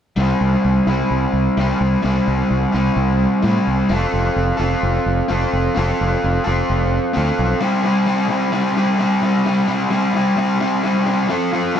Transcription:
0.16 0.32 C2 medium
0.16 0.91 G3 medium
0.16 0.89 C4 medium
0.16 0.87 E4 medium
0.41 0.55 C2 medium
0.65 0.79 C2 medium
0.87 1.01 C2 medium
0.87 1.59 C4 medium
0.87 1.56 E4 medium
0.91 1.57 G3 medium
1.11 1.25 C2 medium
1.33 1.48 C2 medium
1.57 1.71 C2 medium
1.57 2.02 G3 medium
1.57 2.04 C4 medium
1.57 2.04 E4 medium
1.81 1.95 C2 medium
2.02 2.19 C2 medium
2.02 2.75 G3 medium
2.02 2.74 C4 medium
2.02 2.71 E4 medium
2.28 2.42 C2 medium
2.51 2.65 C2 medium
2.72 2.88 C2 medium
2.72 3.42 G3 medium
2.72 3.44 C4 medium
2.72 3.41 E4 medium
2.97 3.25 C2 medium
3.42 3.58 A2 medium
3.42 3.94 G3 medium
3.42 3.89 C4 medium
3.42 3.90 E4 medium
3.67 3.81 C2 medium
3.89 4.04 F1 medium
3.89 4.60 C4 medium
3.89 4.59 F4 medium
3.89 4.57 A4 medium
4.14 4.28 F1 medium
4.36 4.51 F1 medium
4.57 4.74 F1 medium
4.57 5.28 C4 medium
4.57 5.28 F4 medium
4.57 5.26 A4 medium
4.83 4.97 F1 medium
5.06 5.20 F1 medium
5.28 5.44 F1 medium
5.28 5.74 C4 medium
5.28 5.74 F4 medium
5.28 5.75 A4 medium
5.53 5.67 F1 medium
5.75 5.91 F1 medium
5.75 6.43 C4 medium
5.75 6.44 F4 medium
5.75 6.43 A4 medium
6.01 6.15 F1 medium
6.24 6.38 F1 medium
6.44 6.61 F1 medium
6.44 7.12 C4 medium
6.44 7.14 F4 medium
6.44 7.13 A4 medium
6.70 6.98 F1 medium
7.13 7.30 D2 medium
7.13 7.59 C4 medium
7.13 7.60 F4 medium
7.13 7.61 A4 medium
7.39 7.53 B1 medium
7.61 7.83 G3 medium
7.61 7.84 C4 medium
7.61 7.84 E4 medium
7.61 7.85 G4 medium
7.83 8.06 G3 medium
7.83 8.07 C4 medium
7.83 8.07 E4 medium
7.83 8.07 G4 medium
8.06 8.28 G3 medium
8.06 8.29 C4 medium
8.06 8.30 E4 medium
8.06 8.30 G4 medium
8.29 8.52 G3 medium
8.29 8.52 C4 medium
8.29 8.53 E4 medium
8.29 8.54 G4 medium
8.52 8.75 G3 medium
8.52 8.76 C4 medium
8.52 8.76 E4 medium
8.52 8.77 G4 loud
8.75 8.99 G3 medium
8.75 8.99 C4 medium
8.75 8.99 E4 medium
8.75 9.00 G4 medium
8.99 9.21 G3 medium
8.99 9.22 C4 medium
8.99 9.22 E4 medium
8.99 9.23 G4 medium
9.21 9.45 G3 medium
9.21 9.45 C4 medium
9.21 9.45 E4 medium
9.21 9.47 G4 medium
9.45 9.67 G3 medium
9.45 9.68 C4 medium
9.45 9.67 E4 medium
9.45 9.69 G4 medium
9.68 9.90 G3 medium
9.68 9.91 C4 medium
9.68 9.91 E4 medium
9.68 9.92 G4 medium
9.90 10.14 G3 medium
9.90 10.14 C4 medium
9.90 10.15 E4 medium
9.90 10.16 G4 loud
10.14 10.36 G3 medium
10.14 10.37 C4 medium
10.14 10.36 E4 medium
10.14 10.38 G4 medium
10.36 10.60 G3 medium
10.36 10.60 C4 medium
10.36 10.60 E4 loud
10.36 10.61 G4 loud
10.60 10.83 G3 medium
10.60 10.83 C4 medium
10.60 10.83 E4 medium
10.60 10.85 G4 medium
10.83 11.05 G3 medium
10.83 11.06 C4 medium
10.83 11.06 E4 medium
10.83 11.07 G4 medium
11.06 11.28 G3 medium
11.06 11.29 C4 medium
11.06 11.29 E4 medium
11.06 11.30 G4 medium
11.28 11.51 F3 medium
11.28 11.52 C4 medium
11.28 11.52 F4 medium
11.28 11.53 A4 medium
11.52 11.75 F3 medium
11.52 11.76 C4 medium
11.52 11.76 F4 medium
11.52 11.76 A4 medium
11.75 11.79 F3 medium
11.75 11.79 C4 medium
11.75 11.79 F4 loud

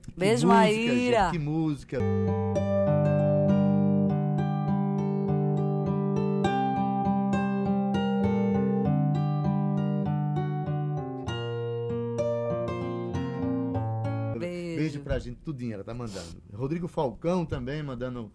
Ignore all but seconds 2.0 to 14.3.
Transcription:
2.00 4.06 G2 medium
2.00 2.27 G3 soft
2.00 3.18 G4 soft
2.00 2.55 A4 loud
2.27 3.48 G3 medium
2.55 3.61 D5 loud
2.87 4.06 D3 medium
3.05 3.48 C5 medium
3.19 4.38 G4 soft
3.48 4.67 G3 medium
3.48 4.07 A#4 medium
4.09 5.26 D3 medium
4.38 5.57 G4 medium
4.68 5.86 G3 medium
4.98 6.15 A4 medium
5.28 6.45 D3 medium
5.57 6.44 G4 medium
5.86 6.74 G3 medium
6.16 6.41 A4 medium
6.44 8.23 C3 medium
6.44 7.63 G4 loud
6.76 7.04 G3 soft
7.05 7.64 G3 medium
7.33 7.92 C5 loud
7.65 8.81 G3 medium
7.94 8.84 A#4 medium
8.23 8.53 A#2 medium
8.23 8.84 A4 medium
8.54 8.84 C3 medium
8.85 10.04 D3 medium
9.15 10.01 G4 medium
9.44 10.04 G3 medium
9.77 10.02 A#4 medium
10.05 10.65 D3 medium
10.36 11.24 F#4 medium
10.66 10.97 D3 medium
10.97 11.26 C3 medium
11.27 13.12 A#2 medium
11.27 12.51 A#4 loud
11.89 13.70 A#3 medium
12.18 12.65 D5 loud
12.50 13.70 F3 medium
12.68 13.74 C5 medium
12.81 13.73 C4 soft
13.14 13.42 C3 medium
13.14 13.75 A#4 medium
13.42 13.73 A#2 medium
13.74 14.34 A2 medium
14.04 14.34 C#4 medium

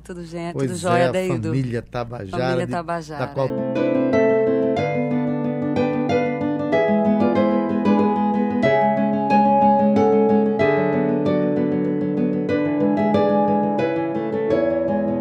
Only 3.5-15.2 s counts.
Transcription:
3.50 4.72 C3 medium
3.50 3.74 C4 medium
3.50 3.74 E4 soft
3.50 3.70 A4 medium
3.58 4.12 A3 soft
3.75 3.93 C4 soft
3.75 4.08 D4 medium
3.75 4.12 E4 medium
3.75 4.08 B4 medium
3.94 4.28 C4 medium
4.13 4.61 A3 medium
4.13 4.73 A4 medium
4.13 4.75 E5 medium
4.29 4.45 C4 soft
4.47 4.74 C4 medium
4.47 4.74 E4 medium
4.62 4.77 A3 medium
4.76 6.69 D3 medium
4.76 5.72 B4 medium
4.76 5.71 F5 loud
4.95 5.09 B3 medium
5.11 5.43 B3 medium
5.11 5.26 D4 medium
5.27 5.61 D4 soft
5.44 5.75 B3 medium
5.62 5.75 D4 medium
5.76 5.92 B3 soft
5.76 6.09 D4 medium
5.76 6.05 B4 medium
5.76 6.06 G5 loud
5.93 6.25 B3 medium
6.09 6.40 D4 medium
6.09 6.70 B4 medium
6.09 6.70 F5 loud
6.26 6.39 B3 medium
6.41 6.69 B3 medium
6.41 6.58 D4 medium
6.59 6.74 D4 medium
6.72 8.61 E3 medium
6.72 7.17 G#4 medium
6.72 7.18 E5 loud
6.88 7.03 G#3 medium
7.05 7.35 G#3 medium
7.05 7.19 B3 medium
7.20 7.50 B3 medium
7.20 7.36 F4 medium
7.20 7.35 D5 medium
7.35 7.68 G#3 medium
7.35 7.81 E4 medium
7.35 7.82 C5 loud
7.51 7.69 B3 medium
7.69 7.84 G#3 medium
7.69 7.99 B3 medium
7.85 8.15 G#3 medium
7.85 8.00 D4 medium
7.85 7.99 B4 loud
7.99 8.30 B3 medium
7.99 8.30 G#4 medium
8.16 8.32 G#3 medium
8.34 8.62 G#3 medium
8.34 8.49 B3 medium
8.50 8.65 B3 medium
8.63 10.54 C#3 medium
8.63 9.25 G#4 medium
8.63 9.26 E5 loud
8.81 8.95 G#3 medium
8.96 9.30 G#3 medium
8.96 9.12 C#4 medium
9.13 9.44 C#4 medium
9.30 9.60 G#3 medium
9.30 9.91 C#5 medium
9.30 9.92 G#5 loud
9.45 9.61 C#4 medium
9.61 9.78 G#3 medium
9.61 9.95 C#4 medium
9.79 10.11 G#3 medium
9.96 10.29 C#4 medium
9.96 10.55 A4 medium
9.96 10.57 F#5 loud
10.12 10.28 G#3 medium
10.29 10.57 G#3 medium
10.29 10.45 C#4 medium
10.46 10.60 C#4 medium
10.59 12.46 D3 medium
10.59 11.20 G#4 medium
10.59 11.20 E5 loud
10.77 10.91 F#3 medium
10.93 11.24 F#3 medium
10.93 11.07 B3 medium
11.09 11.41 B3 medium
11.25 11.55 F#3 medium
11.25 12.14 F#4 medium
11.25 12.15 D5 loud
11.42 11.55 B3 medium
11.56 11.70 F#3 medium
11.56 11.83 B3 medium
11.72 12.00 F#3 medium
11.84 12.16 B3 medium
12.01 12.16 F#3 medium
12.17 12.45 F#3 medium
12.17 12.32 B3 medium
12.33 12.48 B3 medium
12.49 13.76 D3 medium
12.49 12.94 D4 medium
12.49 12.95 B4 loud
12.65 12.79 E3 medium
12.80 13.13 E3 medium
12.80 12.96 G#3 medium
12.97 13.28 G#3 medium
12.97 13.13 G#4 medium
12.97 13.13 E5 medium
13.14 13.46 E3 medium
13.14 13.76 G#4 medium
13.14 13.78 D5 loud
13.29 13.46 G#3 medium
13.47 13.62 E3 medium
13.47 13.77 G#3 medium
13.63 13.78 E3 medium
13.78 14.48 C#3 medium
13.78 14.29 E4 medium
13.78 14.30 B4 loud
13.96 14.13 E3 medium
14.15 14.48 E3 soft
14.15 14.32 A3 medium
14.32 14.52 A3 medium
14.32 14.51 C#4 medium
14.32 14.51 A4 medium
14.50 15.21 E2 medium
14.50 15.21 E4 medium
14.50 15.21 C#5 medium
14.70 14.87 E3 medium
14.88 15.08 E3 soft
14.88 15.21 G#3 medium
15.08 15.21 B2 soft

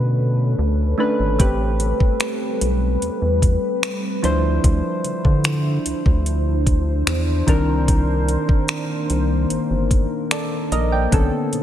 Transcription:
0.00 0.55 B2 medium
0.00 1.36 D3 medium
0.00 0.98 A3 medium
0.00 0.99 C#4 medium
0.00 0.99 D4 medium
0.00 4.19 A4 medium
0.00 1.00 B4 medium
0.00 1.36 B4 medium
0.00 1.36 C#5 medium
0.59 0.94 D2 loud
0.98 1.23 A3 medium
0.98 1.24 C#4 medium
0.98 1.24 D4 medium
0.98 1.25 B4 medium
1.20 1.37 G#1 loud
1.39 1.93 A1 medium
1.39 4.21 G3 medium
1.39 2.39 A3 medium
1.39 2.40 C4 medium
1.39 4.21 C4 medium
1.39 2.40 G4 medium
1.39 4.21 B4 medium
1.39 2.40 B4 medium
1.39 kick loud
1.39 closed hi-hat medium
1.80 closed hi-hat medium
2.00 kick medium
2.20 finger snap medium
2.20 closed hi-hat medium
2.61 2.97 B1 medium
2.61 closed hi-hat medium
3.02 3.10 E2 soft
3.02 closed hi-hat medium
3.22 3.58 E2 medium
3.42 kick medium
3.42 closed hi-hat medium
3.83 finger snap loud
3.83 closed hi-hat medium
4.22 4.59 D2 medium
4.22 7.44 D3 medium
4.22 5.53 F3 medium
4.22 11.08 D4 medium
4.22 5.53 D4 medium
4.22 7.44 E4 medium
4.22 5.53 E4 medium
4.22 11.08 C5 medium
4.22 5.54 C5 loud
4.22 closed hi-hat medium
4.64 4.82 D2 loud
4.64 kick loud
4.64 closed hi-hat medium
5.05 5.13 D3 soft
5.05 closed hi-hat medium
5.25 5.78 D3 medium
5.25 kick medium
5.44 finger snap loud
5.44 closed hi-hat medium
5.86 5.94 D2 soft
5.86 closed hi-hat medium
6.06 7.03 D2 medium
6.06 kick medium
6.26 closed hi-hat medium
6.67 kick medium
6.67 closed hi-hat medium
7.07 7.43 E2 loud
7.07 finger snap loud
7.07 closed hi-hat medium
7.47 8.37 C2 loud
7.47 8.77 D#3 medium
7.47 11.09 D#3 medium
7.47 11.09 A#3 medium
7.47 8.77 C4 medium
7.47 8.78 D4 medium
7.47 8.78 A#4 loud
7.47 kick medium
7.47 closed hi-hat medium
7.88 kick loud
7.88 closed hi-hat medium
8.28 closed hi-hat medium
8.49 kick medium
8.68 finger snap medium
8.68 closed hi-hat medium
9.10 9.46 C2 medium
9.10 closed hi-hat medium
9.50 9.58 G1 soft
9.50 closed hi-hat medium
9.70 10.06 G1 medium
9.91 kick medium
9.91 closed hi-hat medium
10.31 10.70 A4 medium
10.31 10.70 D5 medium
10.31 finger snap loud
10.31 closed hi-hat medium
10.72 11.07 A#1 loud
10.72 10.92 A#4 medium
10.72 10.91 D#5 medium
10.72 closed hi-hat medium
10.92 11.31 D5 soft
10.92 11.31 G5 medium
11.11 11.30 B1 loud
11.11 11.63 D3 medium
11.11 11.63 B3 medium
11.11 11.63 C#4 medium
11.11 11.63 A4 medium
11.11 11.63 B4 medium
11.11 kick loud
11.11 closed hi-hat medium
11.53 11.61 B2 soft
11.53 closed hi-hat medium

